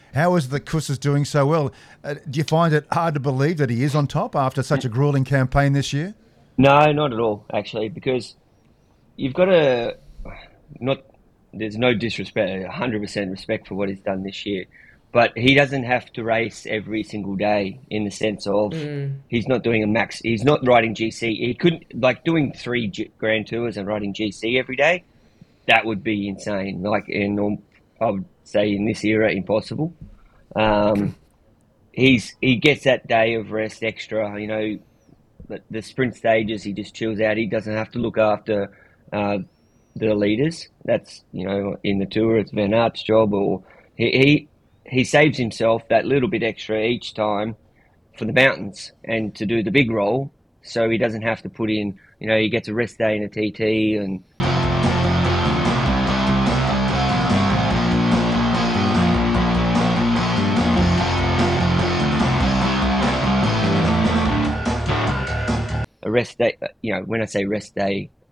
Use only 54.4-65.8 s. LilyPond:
<<
  \new Staff \with { instrumentName = "Distorted electric guitar" } { \clef bass \time 4/4 \key d \minor \tempo 4 = 147 <f, c f>4 <f, c f>8 <c f>8 <f, c f>4 <f, c f>8 <c g c'>8 | <c g c'>4 <c g c'>8 <g c'>8 <c g c'>4 <c g c'>8 <g c'>8 | <bes, f bes>4 <bes, f bes>8 <f bes>8 <bes, f bes>4 <bes, f bes>8 <f bes>8 | <bes, f bes>4 <bes, f bes>8 <f bes>8 <bes, f bes>4 <bes, f bes>8 <f, c f>8 |
<f, c f>4 <f, c f>8 <c f>8 <f, c f>4 <f, c f>8 <c g c'>8 | <c g c'>4 <c g c'>8 <g c'>8 <a, e a>4 <a, e a>8 <e a>8 | <d, a, d>8 r4 <d, a, d>8 r2 | }
  \new Staff \with { instrumentName = "Picked electric bass" } { \clef bass \time 4/4 \key d \minor f,,8 f,,8 f,,8 f,,8 f,,8 d,8 bes,,8 c,8 | c,8 c,8 c,8 c,8 c,8 bes,,8 g,,8 a,,8 | bes,,8 bes,,8 bes,,8 bes,,8 bes,,8 g,8 f,8 bes,,8 | bes,,8 bes,,8 bes,,8 bes,,8 bes,,8 g,8 e,,8 f,,8 |
f,,8 f,,8 f,,8 f,,8 f,,8 d,8 c,8 c,8 | c,8 c,8 c,8 c,8 a,,8 g,8 e,8 e,,8 | d,,8 d,,8 d,,4 c,8 d,,8 d,,8 d,,8 | }
  \new DrumStaff \with { instrumentName = "Drums" } \drummode { \time 4/4 cymc8 <cymc bd>8 <cymc sn>8 cymc8 cymc8 <cymc sn>8 <cymc sn>8 <cymc bd>8 | cymc8 <cymc bd>8 <cymc sn>8 cymc8 cymc8 <cymc sn>16 sn16 <cymc sn>8 <cymc bd>8 | <cymc bd>8 <cymc bd>8 <cymc sn>8 cymc8 cymc8 cymc16 sn16 <cymc sn>8 <cymc bd>8 | <cymc bd>8 <cymc bd>8 <cymc sn>8 cymc8 cymc8 <cymc sn>8 <cymc sn>8 <cymc bd>8 |
cymc8 <cymc bd>8 <cymc sn>8 cymc8 cymc8 cymc16 sn16 <cymc sn>8 <cymc bd>8 | cymc8 <cymc bd>8 <cymc sn>8 cymc8 cymc8 <cymc sn>16 sn16 sn8 sn16 sn16 | <bd cymr>8 cymr8 <cymr sn>8 cymr8 cymr8 cymr8 <cymr sn>8 cymr8 | }
>>